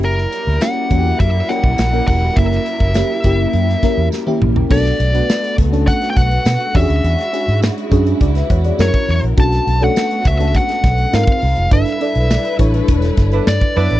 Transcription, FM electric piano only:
\new Staff \with { instrumentName = "FM electric piano" } { \time 4/4 \key b \minor \tempo 4 = 103 << { r1 | r1 | r1 | r2 <gis' d''>16 <b' e''>16 <cis'' fis''>16 <gis' d''>8 r8. |
r1 | r1 | } \\ { <ais cis' e' g'>8. r16 <ais cis' e' g'>16 r16 <ais cis' e' fis' g'>8. r16 <ais cis' e' g'>8 r16 <ais cis' e' ais'>8 r16 | <ais cis' e' g' ais'>8. r16 <ais cis' e' g'>16 r16 <ais cis' e' g'>8. r16 <ais cis' e' ais'>8 r16 <ais cis' e' g'>8 r16 | <b d' fis' a'>8 r16 <b d' fis' b'>8. r16 <cis' d' fis' a'>4. r16 <cis' d' fis' g' gis'>8~ | <cis' d' fis' g' gis'>16 r16 <cis' d' fis' gis'>8. r16 <cis' d' fis' gis'>4. <cis' e' fis' ais'>8. r16 |
<cis' d' fis' a'>8 r16 <cis' d' fis' a'>8. r16 <cis' d' fis' a'>4~ <cis' d' fis' a'>16 <bis dis' eis' ais'>8. r16 | <d' e' a' b'>16 r16 <d' e' a' d''>8. r16 <d' e' a' cis''>4. r4 | } >> }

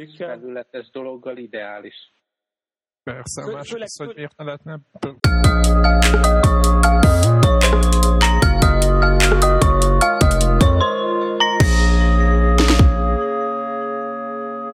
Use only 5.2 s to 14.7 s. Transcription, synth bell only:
\new Staff \with { instrumentName = "Synth bell" } { \time 4/4 \key bes \minor \tempo 4 = 151 <f'' f'''>8 <ees'' ees'''>4 <f'' f'''>4 <ees'' ees'''>8 <des'' des'''>4 | <f'' f'''>8 <ees'' ees'''>4 <des'' des'''>8 <c'' c'''>4. <bes'' bes'''>8 | <f'' f'''>8 <ees'' ees'''>4 <f'' f'''>4 <ees'' ees'''>8 <des'' des'''>4 | <f'' f'''>8 <ees'' ees'''>4 <des'' des'''>8 <c'' c'''>4. <bes'' bes'''>8 |
bes'''2. r4 | r1 | }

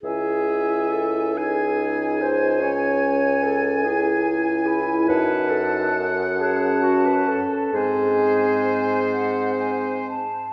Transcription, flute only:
\new Staff \with { instrumentName = "Flute" } { \time 6/8 \key cis \minor \tempo 4. = 45 gis''4. gis''4. | gis''4. gis''4. | a''4 r8 a''4. | gis''4. fis''8 gis''8 a''8 | }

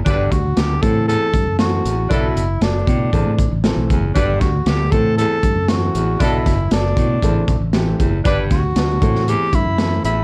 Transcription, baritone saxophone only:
\new Staff \with { instrumentName = "Baritone saxophone" } { \clef bass \time 4/4 \key a \dorian \tempo 4 = 117 g,8. r8. a,8 e,8 r4 e,8 | b,8. r8. a,8 e,8 r4 e,8 | g,8. r8. a,8 e,8 r4 e,8 | b,8. r8. a,8 e,8 r4 e,8 |
g,8. r8. a,8 e,8 r4 e,8 | }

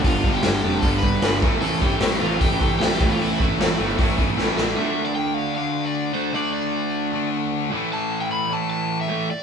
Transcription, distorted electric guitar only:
\new Staff \with { instrumentName = "Distorted electric guitar" } { \clef bass \time 4/4 \key d \dorian \tempo 4 = 152 <g, d g>8 <g, d g>8 <g, d g>8 <g, d g>8 <g, d g>8 <g, d g>8 <g, d g>8 <a, e a>8 | <a, e a>8 <a, e a>8 <a, e a>8 <a, e a>8 <a, e a>8 <a, e a>8 <a, e a>8 <a, e a>8 | <a, e a>8 <a, e a>8 <a, e a>8 <a, e a>8 <a, e a>8 <a, e a>8 <a, e a>8 <a, e a>8 | <d a d'>2 <d a d'>2 |
<d a d'>2 <d a d'>4. <a, e a>8~ | <a, e a>4. <a, e a>2 r8 | }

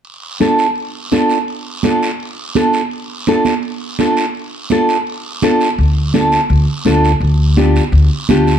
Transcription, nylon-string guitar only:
\new Staff \with { instrumentName = "Nylon-string guitar" } { \time 4/4 \key d \minor \tempo 4 = 168 r4 <d' f' a'>8 r4. <d' f' a'>8 r8 | r4 <d' f' a'>8 r4. <d' f' a'>8 r8 | r4 <d' f' a'>8 r4. <d' f' a'>8 r8 | r4 <d' f' a'>8 r4. <d' f' a'>8 r8 |
r4 <d' f' a'>8 r4. <d' f' a'>8 r8 | r4 <d' f' g'>8 r4. <d' f' g'>8 r8 | }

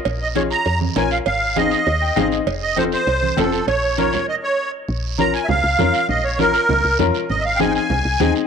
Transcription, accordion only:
\new Staff \with { instrumentName = "Accordion" } { \time 4/4 \key bes \minor \tempo 4 = 199 r8 ees''8 des''8 bes''4 r8 aes''8 f''8 | f''4 ees''2~ ees''8 r8 | r8 ees''8 c''8 c''4. a'4 | des''4 des''4 ees''8 des''4 r8 |
r4 bes''8 aes''8 <e'' f''>2 | ees''8 des''8 bes'2 r4 | ees''8 <e'' f''>8 <g'' aes''>8 <g'' aes''>2 r8 | }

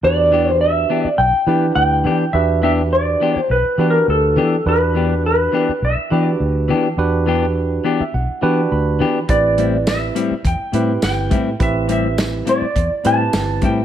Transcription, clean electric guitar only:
\new Staff \with { instrumentName = "Clean electric guitar" } { \time 4/4 \key e \minor \tempo 4 = 104 r8 <e b d' g'>8 r8 <e b d' g'>8 r8 <e b d' g'>8 r8 <e b d' g'>8 | r8 <e b d' g'>8 r8 <e b d' g'>8 r8 <e b d' g'>8 r8 <e b d' g'>8 | r8 <e b d' g'>8 r8 <e b d' g'>8 r8 <e b d' g'>8 r8 <e b d' g'>8 | r8 <e b d' g'>8 r8 <e b d' g'>8 r8 <e b d' g'>8 r8 <e b d' g'>8 |
r8 <a, g c' e'>8 r8 <a, g c' e'>8 r8 <a, g c' e'>8 r8 <a, g c' e'>8 | r8 <a, g c' e'>8 r8 <a, g c' e'>8 r8 <a, g c' e'>8 r8 <a, g c' e'>8 | }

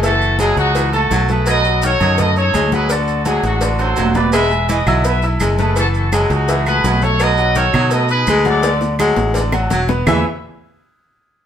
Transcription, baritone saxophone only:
\new Staff \with { instrumentName = "Baritone saxophone" } { \clef bass \time 4/4 \key e \major \tempo 4 = 168 gis4 gis2 fis4 | fis4 dis8 fis4. gis4~ | gis4 gis2 fis4 | gis4 e8 fis4. gis4~ |
gis4 gis2 fis4 | fis4 dis8 fis4. gis4~ | gis4 gis2 fis4 | e8 r2. r8 | }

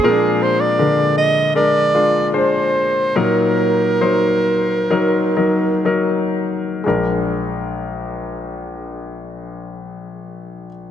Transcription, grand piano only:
<<
  \new Staff \with { instrumentName = "Grand piano" } { \time 4/4 \key ees \dorian \tempo 4 = 66 <aes c' d' bes'>4 <d aes bes'>4 <aes d' bes'>8 <aes d' f'>8 <aes d' c''>4 | <ges ees' bes'>4 <ges ees' c''>4 <ges ees' bes'>8 <ges ees' bes'>8 <ges ees' bes'>4 | <aes d' bes'>1 | }
  \new Staff \with { instrumentName = "Grand piano" } { \clef bass \time 4/4 \key ees \dorian <bes, f>4. r2 r8 | bes,4. r2 r8 | bes,,1 | }
>>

